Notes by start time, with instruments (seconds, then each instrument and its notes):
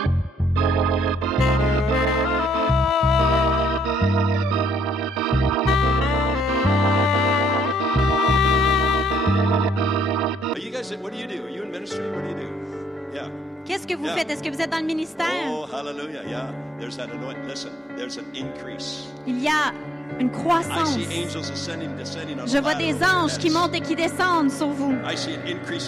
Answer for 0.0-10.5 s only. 0.06 fingered electric bass F1
0.25 muted fingered electric bass stroke
0.40 fingered electric bass F1
0.56 tonewheel organ A3 C4 D#4 G#4
1.21 tonewheel organ A3 C4 D#4 F4
1.38 fingered electric bass C2, tenor saxophone C4
1.59 tenor saxophone G#3
1.88 tonewheel organ A3 C4 D#4 A4, tenor saxophone C4
2.06 tenor saxophone C4
2.25 tenor saxophone F4
2.39 tenor saxophone E4
2.54 tonewheel organ A3 C4 D#4 A4
2.69 fingered electric bass C2
3.03 fingered electric bass C2
3.19 tonewheel organ A#3 E4 G4 D#5
3.84 tonewheel organ A#3 E4 A#4 D#5
4.01 fingered electric bass G2
4.34 tonewheel organ D5
4.50 tonewheel organ A#3 D#4 E4 G4 D#5
4.66 tonewheel organ G5
4.99 tonewheel organ G5
5.16 tonewheel organ A#3 D#4 E4 G4
5.32 fingered electric bass C2
5.65 fingered electric bass C2, tenor saxophone G4
5.82 tonewheel organ A#3 C4 E4 A4
6.01 tenor saxophone D4
6.35 tenor saxophone C4
6.48 tonewheel organ A#3 C4 E4 G4
6.65 fingered electric bass G2, tenor saxophone D4
7.13 tonewheel organ A#3 C4 E4 G4
7.66 tenor saxophone G4
7.79 tonewheel organ A#3 D#4 E4 G4
7.95 fingered electric bass C2, tenor saxophone G4
8.13 muted fingered electric bass stroke
8.28 fingered electric bass C2
8.44 tonewheel organ A#3 D#4 E4 G4
9.10 tonewheel organ A#3 D#4 E4 A4
9.27 fingered electric bass G2
9.76 tonewheel organ A#3 D#4 E4 G4
10.42 tonewheel organ A#3 D#4 E4 A#4